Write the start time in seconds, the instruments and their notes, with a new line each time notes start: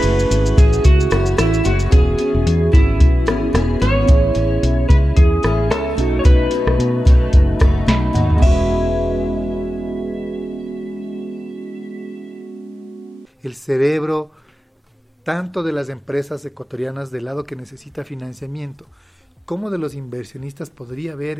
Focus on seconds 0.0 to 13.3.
Already playing: synth keys A3 C#4 E4 G#4, electric slide guitar B4
0.02 fingered electric bass F#1, steel-string acoustic guitar E3 A3 C#4, closed hi-hat, shaker
0.06 steel-string acoustic guitar F#4
0.19 shaker
0.31 fingered electric bass G#1, closed hi-hat, shaker
0.46 shaker
0.56 fingered electric bass A1, steel-string acoustic guitar E3 A3 C#4 F#4, electric slide guitar G#4, kick, closed hi-hat, shaker
0.73 shaker
0.85 fingered electric bass C#2, electric slide guitar F#4, kick, closed hi-hat, shaker
1.00 shaker
1.10 fingered electric bass F#1, steel-string acoustic guitar E3 A3 C#4 F#4, cross-stick, closed hi-hat, shaker
1.26 shaker
1.37 fingered electric bass A1, steel-string acoustic guitar E3 A3 C#4 F#4, electric slide guitar E4, cross-stick, closed hi-hat, shaker
1.54 shaker
1.64 fingered electric bass F#1, steel-string acoustic guitar E3 A3 C#4 F#4, electric slide guitar F#4, closed hi-hat, shaker
1.80 shaker
1.90 fingered electric bass E1, steel-string acoustic guitar E3 B3 C#4 G#4, synth keys B3 C#4 F#4, electric slide guitar G#4, kick, closed hi-hat
1.96 synth keys G#4
2.18 steel-string acoustic guitar E3 B3 C#4 G#4, closed hi-hat
2.34 fingered electric bass E1
2.46 fingered electric bass E2, closed hi-hat
2.72 fingered electric bass G#1, steel-string acoustic guitar E3 B3 C#4 G#4, electric slide guitar E4, kick, closed hi-hat
3.00 fingered electric bass B1, kick, closed hi-hat
3.26 fingered electric bass G#1, steel-string acoustic guitar E3 B3 C#4 G#4, cross-stick, closed hi-hat
3.53 fingered electric bass E1, steel-string acoustic guitar E3 B3 C#4, cross-stick, closed hi-hat
3.57 steel-string acoustic guitar G#4
3.80 fingered electric bass G#1, steel-string acoustic guitar E3 B3 C#4, electric slide guitar C#5, closed hi-hat
3.84 steel-string acoustic guitar G#4
4.06 fingered electric bass A1, steel-string acoustic guitar A2 E3 G#3 C#4 E4, synth keys B3 C#4 E4, kick, closed hi-hat
4.11 synth keys G#4
4.34 fingered electric bass A1, steel-string acoustic guitar E3 G#3 C#4 E4, closed hi-hat
4.63 fingered electric bass B1, closed hi-hat
4.88 fingered electric bass C#2, steel-string acoustic guitar E3 G#3 C#4 E4, electric slide guitar B4, kick, closed hi-hat
5.16 fingered electric bass E2, electric slide guitar G#4, kick, closed hi-hat
5.43 fingered electric bass A1, steel-string acoustic guitar E3 G#3 C#4 E4, cross-stick, closed hi-hat
5.70 fingered electric bass C#2, steel-string acoustic guitar E3 G#3 C#4 E4, electric slide guitar A4, cross-stick, closed hi-hat
5.96 fingered electric bass B1, steel-string acoustic guitar B2 F#3 A3, synth keys A3 C#4 D#4, closed hi-hat
6.00 steel-string acoustic guitar D#4, synth keys F#4
6.19 electric slide guitar C#5
6.24 fingered electric bass B1, steel-string acoustic guitar B2 F#3 A3 D#4, electric slide guitar B4, kick, closed hi-hat
6.51 steel-string acoustic guitar B2 F#3 A3, closed hi-hat
6.55 steel-string acoustic guitar D#4
6.67 fingered electric bass B1, cross-stick
6.79 fingered electric bass B2, closed hi-hat
7.05 fingered electric bass B1, steel-string acoustic guitar B2 F#3 A3 D#4, kick, closed hi-hat
7.33 fingered electric bass F#1, kick, closed hi-hat
7.59 fingered electric bass F#1, steel-string acoustic guitar B2 F#3 A3 D#4, kick, cross-stick, closed hi-hat
7.86 fingered electric bass B1, steel-string acoustic guitar B2 F#3 A3 D#4, synth keys B5, snare, closed hi-hat
8.13 fingered electric bass D#2, steel-string acoustic guitar B2 F#3 A3 D#4, synth keys F#5, closed hi-hat, mid tom
8.30 floor tom
8.36 steel-string acoustic guitar E3, synth keys G#3 B3
8.42 fingered electric bass E1, steel-string acoustic guitar G#3 C#4, synth keys C#4, electric slide guitar E5, kick, crash
8.46 synth keys F#4, steel-string acoustic guitar G#4 B4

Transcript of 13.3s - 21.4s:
el cerebro, tanto de las empresas ecuatorianas del lado que necesita financiamiento, como de los inversionistas, podría ver